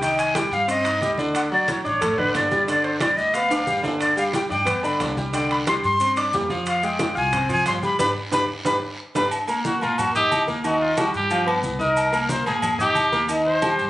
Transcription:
Already playing: C2
0.01 D#3 D#4 D#5 G5, high conga, high timbale, long guiro, maracas
0.18 G#5, high conga, high timbale, maracas
0.34 G3 G4 G5, high conga, high timbale, short guiro, maracas
0.51 G2 F5, short guiro, maracas
0.68 C4 C5 D#5 C6, high conga, high timbale, long guiro, maracas
0.85 D#4 D#5 D#6, high conga, high timbale, maracas
1.01 D2 G3 G4 G5, high conga, short guiro, maracas
1.18 D3 D4 D5, high conga, short guiro, maracas
1.35 F#5, high conga, high timbale, long guiro, maracas
1.52 F#3 F#4 D5 F#5, high conga
1.68 C#5, high conga, high timbale, short guiro, maracas
1.84 A1 D4 C#5 D5 D6, high conga, short guiro, maracas
2.01 A3 A4 A5, high conga, low conga, high timbale, long guiro, maracas
2.18 D3 D4 B4 D5, high conga, low conga
2.35 G1 D5, high conga, high timbale, low timbale, short guiro, maracas
2.51 G3 G4 G5, high conga, short guiro, maracas
2.67 D3 D4 D5, high conga, high timbale, long guiro, maracas
2.84 C5, high conga, high timbale
3.00 G3 G4 D5 G5, high conga, high timbale, short guiro, maracas
3.17 D2 D#5, short guiro, maracas
3.33 B3 B4 F5 B5, high conga, high timbale, long guiro, maracas
3.51 D4 D5 D6, high conga, high timbale, maracas
3.67 G1 G3 G4 G5, high conga, short guiro, maracas
3.82 D3 D4 D5, high conga, low timbale, short guiro, maracas
4.00 D5, high conga, high timbale, long guiro, maracas
4.16 G3 G4 F5 G5, high conga, maracas
4.33 G5, high conga, high timbale, short guiro, maracas
4.49 G2 D4 D5 G5 D6, high conga, short guiro, maracas
4.65 B3 B4 B5, high conga, low conga, high timbale, long guiro, maracas
4.83 D3 D4 D5 B5, high conga, maracas
5.00 C2, high conga, high timbale, low timbale, short guiro, maracas
5.17 G3 G4 G5, high conga, short guiro, maracas
5.33 D3 D4 D5 G5, high timbale, long guiro, maracas
5.50 B5, high conga, high timbale
5.67 G3 G4 G5 C6, high conga, high timbale, short guiro, maracas
5.84 G2 C6, short guiro, maracas
6.00 C4 C5 C6, high conga, high timbale, long guiro, maracas
6.16 D4 D5 D6, high conga, high timbale, maracas
6.33 F2 G3 G4 G5, high conga, low timbale, short guiro, maracas
6.50 F3 F4 F5, high conga, short guiro, maracas
6.66 F5, high conga, high timbale, long guiro, maracas
6.83 G#3 G#4 F5 G5, high conga, maracas
6.99 high conga, high timbale, short guiro, maracas
7.15 C2 F4 F5 G#5 F6, high conga, short guiro, maracas
7.33 C4 C5 C6, high conga, low conga, high timbale, long guiro, maracas
7.49 F3 F4 F5 G#5, high conga, low conga, maracas
7.65 G1 C6, high conga, high timbale, low timbale, short guiro, maracas
7.83 G3 G4 G5 B5, high conga, short guiro, maracas
7.99 G1 D4 G4 B4 B5, high conga, high timbale, long guiro, maracas
8.32 G1 D4 G4 B4 B5, high conga, high timbale, maracas
8.65 G1 D4 G4 B4 B5, high conga, high timbale, long guiro, maracas
9.15 G1 D4 G4 B4 B5, high conga, high timbale, long guiro, maracas
9.31 high conga, low agogo, long guiro, maracas
9.47 A#3 A#4 A#5, high conga, low agogo, maracas
9.65 F#4, high conga, short guiro, maracas
9.81 A#1 A#3 F4 A#4 A#5, high conga, low agogo, short guiro, maracas
9.98 F#4, high conga, low conga, low agogo, long guiro, maracas
10.15 D#4 G4 D#5 D#6, high conga, low conga, maracas
10.31 D#2, high conga, low agogo, short guiro, maracas
10.47 A#3 A#4 A#5, high conga, short guiro, maracas
10.64 D#3 D#4 F#4 D#5, high conga, low agogo, long guiro, maracas
10.81 F4, high conga
10.97 G3 F#4 G4 G5, high conga, low agogo, short guiro, maracas
11.14 G2 G4, short guiro, maracas
11.30 F3 F4 F5, high conga, low agogo, long guiro, maracas
11.46 B3 B4 B5, high conga, low agogo
11.63 C2, high conga, short guiro, maracas
11.79 D#4 A#4 D#5 D#6, high conga, short guiro, maracas
11.96 high conga, low agogo, long guiro, maracas
12.12 A#3 A#4 A#5, high conga, low agogo, maracas
12.29 C5, high conga, short guiro, maracas
12.46 A#1 A#3 G#4 A#4 A#5, high conga, low agogo, short guiro, maracas
12.62 high conga, low conga, low agogo, long guiro, maracas
12.79 D#4 G4 D#5 D#6, high conga, low conga, maracas
12.95 D#2, high conga, low agogo, short guiro, maracas
13.12 A#3 A#4 A#5, high conga, short guiro, maracas
13.29 D#3 D#4 D#5, low agogo, long guiro, maracas
13.46 C5, high conga
13.62 G3 G4 G5, high conga, low agogo, short guiro, maracas
13.79 G2, short guiro, maracas

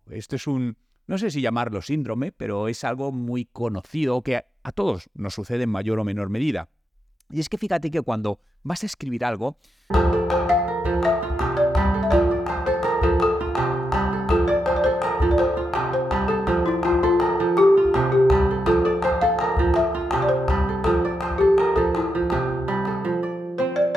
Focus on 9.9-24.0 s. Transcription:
Already playing: F4 G4 A4
9.94 F3 A4, calabash thump, calabash click
10.13 A4 D5
10.30 C5, calabash click
10.40 calabash thump
10.49 A4 F5
10.59 calabash click
10.68 A#4
10.85 F3 A4, calabash thump
10.94 calabash click
11.03 E5, calabash click
11.21 F4, calabash click
11.30 calabash thump
11.39 C3 G4, calabash click
11.57 D5
11.75 G3, calabash thump, calabash click
11.94 A4
12.03 E5
12.11 F3 D5, calabash thump, calabash click
12.21 calabash click
12.31 D5
12.46 C5, calabash click
12.57 calabash thump
12.66 A4 C5, calabash click
12.74 calabash click
12.83 A#4, calabash click
13.02 F3 A4, calabash thump
13.20 A4, calabash click
13.29 calabash click
13.41 F4
13.47 calabash thump
13.55 C3 G4, calabash click
13.74 calabash click
13.83 calabash click
13.92 G3, calabash thump, calabash click
14.01 calabash click
14.13 A4
14.29 F3 A4, calabash thump, calabash click
14.48 D5
14.66 C5, calabash click
14.74 D5, calabash thump
14.84 A4 C5
14.93 calabash click
15.02 A#4, calabash click
15.20 F3 A4, calabash thump
15.29 D5, calabash click
15.38 C5, calabash click
15.56 F4, calabash click
15.74 C3 G4, calabash click
15.93 C5
16.11 G3, calabash thump, calabash click
16.28 A4
16.47 F3, calabash thump, calabash click
16.66 E4 D5
16.83 F4 C5, calabash click
16.92 calabash thump
17.03 F4 A4
17.11 calabash click
17.20 A#4, calabash click
17.40 F3 A4
17.47 calabash click
17.57 G4, calabash click
17.76 F4, calabash click
17.85 calabash thump
17.94 C3 G4, calabash click
18.12 G4
18.30 G3, calabash thump, calabash click
18.51 A4
18.66 F3 A4, calabash thump, calabash click
18.85 A4 D5
19.02 C5, calabash click
19.11 calabash thump
19.21 A4 F5
19.30 calabash click
19.39 A#4, calabash click
19.57 F3 A4, calabash thump
19.65 calabash click
19.74 E5, calabash click
19.93 F4, calabash click
20.01 calabash thump
20.11 C3 G4, calabash click
20.22 D5
20.29 C5
20.48 G3, calabash thump, calabash click
20.69 A4
20.84 F3 A4, calabash thump, calabash click
21.05 D5
21.21 C5, calabash click
21.31 calabash thump
21.38 G4 A4
21.58 A#4, calabash click
21.76 F3 A4, calabash thump, calabash click
21.85 calabash click
21.95 E4, calabash click
22.15 F3
22.22 calabash thump
22.30 C3 G4, calabash click
22.50 calabash thump
22.68 G3, calabash click
22.85 A4, calabash click
23.05 F3
23.23 D5
23.58 C4 C5
23.76 D5

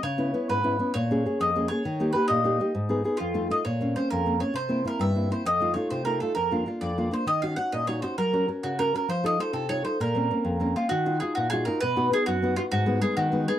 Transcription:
0.03 C#3 C#5
0.18 B3 C#4 E4
0.34 B3 C#4 E4
0.49 G#2 B4
0.64 B3 C#4 E4
0.79 B3 C#4 E4
0.94 A#2 C#5
1.11 A#3 C#4 G#4
1.26 A#3 C#4 G#4
1.40 F2 D#5
1.56 A#3 C#4 G#4
1.68 A#3 C#4 G#4 C#5
1.85 D#3
2.00 A#3 D#4 G4
2.13 A#3 D#4 G4 B4
2.28 A#2 D#5
2.44 A#3 D#4 G4
2.60 A#3 D#4 G4
2.75 G#2
2.89 B3 D#4 G#4
3.04 B3 D#4 G#4
3.17 F2 F4
3.34 A3 D#4 F4
3.50 A3 D#4 F4 D#5
3.65 A#2 C#5
3.81 A#3 C4 C#4
3.96 A#3 C4 C#4 C5
4.10 F2 A#4
4.26 A#3 C4 C#4
4.40 A#3 C4 C#4 C#5
4.54 C3 C5
4.69 A#3 C4 E4
4.84 A#3 C4 E4 A#4
4.99 G2 E5
5.15 A#3 C4 E4
5.30 A#3 C4 E4 C5
5.45 F2 D#5
5.60 A3 D#4 F4
5.74 A3 D#4 F4 C#5
5.91 C3 C5
6.05 A3 D#4 F4 A#4
6.20 A3 D#4 F4 A4
6.35 F2 A#4
6.51 A#3 D4 F4
6.66 A#3 D4 F4
6.81 F2 D5
6.98 A#3 D4 F4
7.11 A#3 D4 F4 C5
7.26 D#3 D#5
7.42 C#4 D#4 F#4 F5
7.56 C#4 D#4 F#4 F#5
7.72 A#2 D#5
7.87 C#4 D#4 F#4 C#5
8.02 C#4 D#4 F#4 C5
8.18 F#3 A#4
8.33 C#4 F#4 A#4
8.48 C#4 F#4 A#4
8.63 C#3 F#4
8.79 C#4 F#4 A#4
8.94 C#4 F#4 A#4
9.08 F3 C5
9.24 D#4 F4 A4 D#5
9.39 D#4 F4 A4 C5
9.53 C3 A4
9.69 D#4 F4 A4 C#5
9.84 D#4 F4 A4 C5
10.00 A#2 A#4
10.15 A#3 C4 C#4
10.30 A#3 C4 C#4
10.45 F2
10.60 A#3 C4 C#4 A#4
10.76 A#3 C4 C#4 F4 F5
10.89 D#3 F#4
11.06 D#4 F4 F#4
11.20 D#4 F4 F#4 G#4
11.35 A#2 F#4
11.50 D#4 F4 F#4 G#4
11.65 D#4 F4 F#4 A#4
11.80 B2 B4
11.96 B3 D#4 F#4
12.11 B3 D#4 F#4 G#4
12.26 F#2 F#4
12.42 B3 D#4 F#4
12.56 B3 D#4 F4 F#4
12.72 G#2 F#4
12.86 G#3 B3 D#4
13.01 G#3 B3 D#4 G#4
13.17 D#3 F#4
13.32 G#3 B3 D#4
13.48 G#3 B3 D#4 G#4

